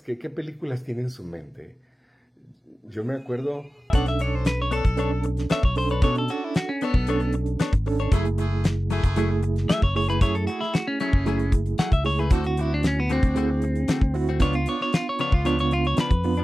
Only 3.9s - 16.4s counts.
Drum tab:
HH |xxx-x-xxx-xxx-ox|xxx-x-x-xxxxxxox|xxx-x-xxx-xxx-ox|xxx-x-x-xxxxxxox|
SD |-o--o------oo---|----o-o-----o---|----o------oo---|---oo-------o---|
BD |o------o-----o--|o------o-----o--|o------o-----o--|o------o--o--o--|

HH |xxx-x-xxx-xxx-ox|xxx-x-x-xxxxxxox|
SD |----o-------o---|---oo-------o---|
BD |o------o-----o--|o------o-----o--|